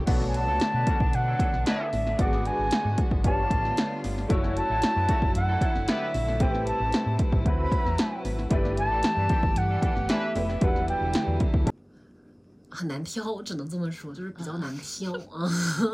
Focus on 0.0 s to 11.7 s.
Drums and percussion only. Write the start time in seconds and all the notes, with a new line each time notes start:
0.07 kick, closed hi-hat, crash
0.22 snare
0.34 closed hi-hat
0.60 snare, closed hi-hat
0.87 kick, closed hi-hat
1.00 kick
1.13 closed hi-hat
1.39 kick, closed hi-hat
1.54 snare
1.66 snare, closed hi-hat
1.93 snare, open hi-hat
2.07 snare
2.19 kick, closed hi-hat
2.33 snare
2.46 closed hi-hat
2.71 snare, closed hi-hat
2.98 kick, closed hi-hat
3.11 kick
3.24 kick, closed hi-hat
3.51 kick, closed hi-hat
3.65 snare
3.77 snare, closed hi-hat
4.04 snare, open hi-hat
4.18 snare
4.30 kick, closed hi-hat
4.44 snare
4.57 closed hi-hat
4.82 snare, closed hi-hat
5.09 kick, closed hi-hat
5.22 kick
5.35 closed hi-hat
5.61 kick, closed hi-hat
5.75 snare
5.88 snare, closed hi-hat
6.14 snare, open hi-hat
6.28 snare
6.40 kick, closed hi-hat
6.55 snare
6.67 closed hi-hat
6.93 snare, closed hi-hat
7.19 kick, closed hi-hat
7.33 kick
7.46 kick, closed hi-hat
7.72 kick, closed hi-hat
7.86 snare
7.98 snare, closed hi-hat
8.25 snare, open hi-hat
8.39 snare
8.51 kick, closed hi-hat
8.65 snare
8.78 closed hi-hat
9.03 snare, closed hi-hat
9.29 kick, closed hi-hat
9.43 kick
9.56 closed hi-hat
9.82 kick, closed hi-hat
9.96 snare
10.09 snare, closed hi-hat
10.35 snare, open hi-hat
10.49 snare
10.61 kick, closed hi-hat
10.76 snare
10.88 closed hi-hat
11.13 snare, closed hi-hat
11.40 kick, closed hi-hat
11.54 kick
11.67 kick, closed hi-hat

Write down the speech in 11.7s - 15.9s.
很难挑，我只能这么说，就是比较难挑 啊。